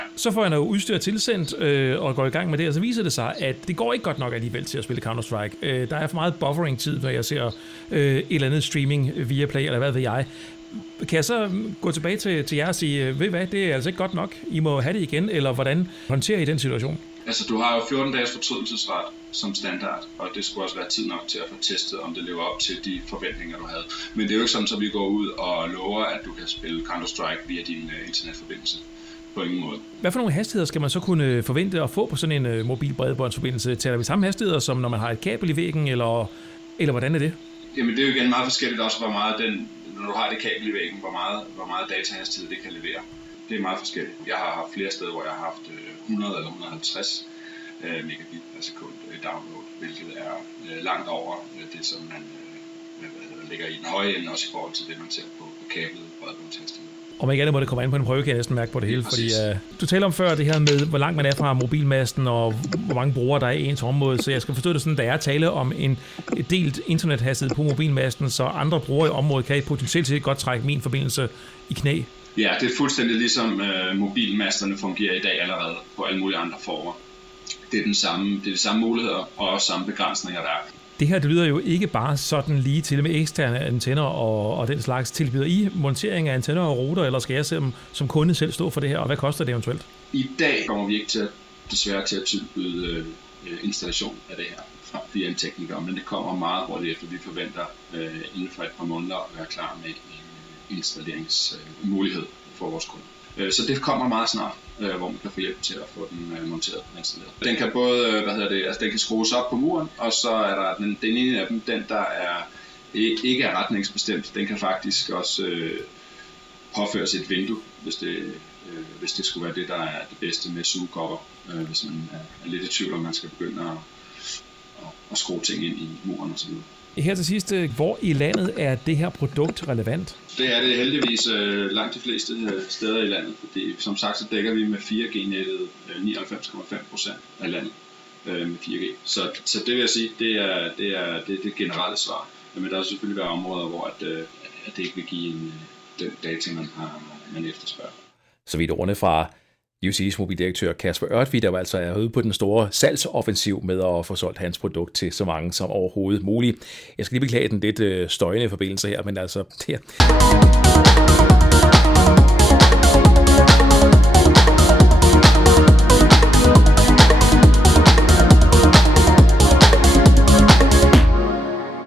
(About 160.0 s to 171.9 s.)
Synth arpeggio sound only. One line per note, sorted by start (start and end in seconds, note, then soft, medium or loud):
160.09 160.19 D#4 loud
160.20 160.27 B4 medium
160.31 160.38 D#4 medium
160.42 160.46 D#4 medium
160.64 160.74 F#4 loud
160.75 160.79 D#4 medium
160.86 160.92 A#4 medium
160.97 161.03 D#4 loud
161.08 161.17 D#5 medium
161.19 161.25 D#4 medium
161.30 161.34 F#4 medium
161.41 161.47 D#4 medium
161.52 161.58 A#4 medium
161.63 161.66 D#4 medium
161.74 161.83 D#5 loud
161.85 161.94 D#4 loud
161.96 162.02 F#4 medium
162.06 162.13 D#4 medium
162.17 162.21 C#4 medium
162.39 162.49 G#4 loud
162.50 162.54 C#4 medium
162.61 162.68 C#5 medium
162.72 162.79 C#4 loud
162.83 162.93 F5 medium
162.94 163.00 C#4 medium
163.05 163.09 G#4 medium
163.16 163.22 C#4 medium
163.27 163.33 C#5 medium
163.38 163.42 C#4 medium
163.49 163.58 F5 loud
163.60 163.69 C#4 loud
163.71 163.77 G#4 medium
163.82 163.88 C#4 medium
163.93 163.96 D#4 medium
164.14 164.24 F#4 loud
164.25 164.29 D#4 medium
164.36 164.43 A#4 medium
164.47 164.54 D#4 loud
164.58 164.68 D#5 medium
164.69 164.76 D#4 medium
164.80 164.84 F#4 medium
164.91 164.97 D#4 medium
165.02 165.08 A#4 medium
165.13 165.17 D#4 medium
165.24 165.33 D#5 loud
165.35 165.44 D#4 loud
165.46 165.52 F#4 medium
165.57 165.63 D#4 medium
165.68 165.72 D#4 medium
165.90 165.99 B4 loud
166.01 166.04 D#4 medium
166.12 166.18 D#5 medium
166.22 166.29 D#4 medium
166.33 166.43 G#5 medium
166.44 166.51 D#4 medium
166.55 166.59 B4 medium
166.66 166.73 D#4 medium
166.77 166.84 D#5 medium
166.88 166.92 D#4 medium
166.99 167.09 G#5 loud
167.10 167.20 D#4 loud
167.21 167.27 B4 medium
167.32 167.38 D#4 medium
167.43 167.47 D#4 medium
167.65 167.74 F#4 medium
167.76 167.80 D#4 medium
167.87 167.93 A#4 medium
167.98 168.04 D#4 medium
168.09 168.18 D#5 medium
168.20 168.26 D#4 medium
168.30 168.34 F#4 medium
168.41 168.48 D#4 medium
168.52 168.59 A#4 medium
168.63 168.67 D#4 medium
168.74 168.84 D#5 loud
168.85 168.95 D#4 loud
168.96 169.03 F#4 medium
169.07 169.13 D#4 medium
169.18 169.22 C#4 medium
169.40 169.50 G#4 medium
169.51 169.55 C#4 medium
169.62 169.68 C#5 medium
169.73 169.79 C#4 loud
169.84 169.93 F5 medium
169.95 170.01 C#4 medium
170.06 170.09 G#4 medium
170.17 170.23 C#4 medium
170.27 170.34 C#5 medium
170.38 170.42 C#4 medium
170.49 170.59 F5 loud
170.60 170.70 C#4 loud
170.71 170.78 G#4 medium
170.82 170.89 C#4 medium
170.93 171.14 D#4 medium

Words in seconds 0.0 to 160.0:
Så får jeg noget udstyr tilsendt øh, og går i gang med det, og så viser det sig, at det går ikke godt nok alligevel til at spille Counter-Strike. Øh, der er for meget buffering-tid, når jeg ser øh, et eller andet streaming via Play, eller hvad ved jeg. Kan jeg så gå tilbage til, til jer og sige, øh, ved hvad, det er altså ikke godt nok, I må have det igen, eller hvordan håndterer I den situation? Altså, du har jo 14 dages fortrydelsesret som standard, og det skulle også være tid nok til at få testet, om det lever op til de forventninger, du havde. Men det er jo ikke sådan, at vi går ud og lover, at du kan spille Counter-Strike via din uh, internetforbindelse på ingen måde. Hvad for nogle hastigheder skal man så kunne forvente at få på sådan en øh, mobil bredbåndsforbindelse? Taler vi samme hastigheder, som når man har et kabel i væggen, eller, eller hvordan er det? Jamen det er jo igen meget forskelligt også, hvor meget den, når du har det kabel i væggen, hvor meget, hvor meget datahastighed det kan levere. Det er meget forskelligt. Jeg har haft flere steder, hvor jeg har haft 100 øh, eller 150 øh, megabit per sekund download, hvilket er langt over det, som man lægger i den høje ende, også i forhold til det, man ser på, på kablet bredbåndshastighed. Om ikke andet må det komme an på en prøve, kan jeg næsten mærke på det hele. Fordi, uh, du taler om før det her med, hvor langt man er fra mobilmasten, og hvor mange brugere der er i ens område. Så jeg skal forstå det sådan, at der er tale om en delt internethastighed på mobilmasten, så andre brugere i området kan potentielt set godt trække min forbindelse i knæ. Ja, det er fuldstændig ligesom uh, mobilmasterne fungerer i dag allerede på alle mulige andre former. Det er, den samme, det er de samme muligheder og også samme begrænsninger, der er. Det her det lyder jo ikke bare sådan lige til med eksterne antenner og, og den slags. Tilbyder I montering af antenner og ruter, eller skal jeg som, som kunde selv stå for det her, og hvad koster det eventuelt? I dag kommer vi ikke til, desværre til at tilbyde øh, installation af det her fra via en tekniker, men det kommer meget hurtigt efter. Vi forventer øh, inden for et par måneder at være klar med en øh, installeringsmulighed for vores kunder. Øh, så det kommer meget snart, øh, hvor man kan få hjælp til at få den øh, monteret og installeret. Den kan både, hvad hedder det, altså den kan skrues op på muren, og så er der den, den ene af dem, den der er ikke er retningsbestemt, den kan faktisk også øh, påføres et vindue, hvis det, øh, hvis det skulle være det, der er det bedste med sugekopper, øh, hvis man er, er lidt i tvivl, om man skal begynde at, at, at skrue ting ind i muren osv. Her til sidst, hvor i landet er det her produkt relevant? Det er det heldigvis øh, langt de fleste øh, steder i landet, fordi som sagt så dækker vi med 4G-nettet øh, 99,5% af landet øh, med 4G. Så, så det vil jeg sige, det er det, er, det, er det generelle svar. Men der vil selvfølgelig være områder, hvor at, øh, at det ikke vil give en, den data, man, har, man efterspørger. Så vidt ordene fra UC's mobildirektør Kasper Ørtvig, der altså er ude på den store salgsoffensiv med at få solgt hans produkt til så mange som overhovedet muligt. Jeg skal lige beklage den lidt øh, støjende forbindelse her, men altså, det er,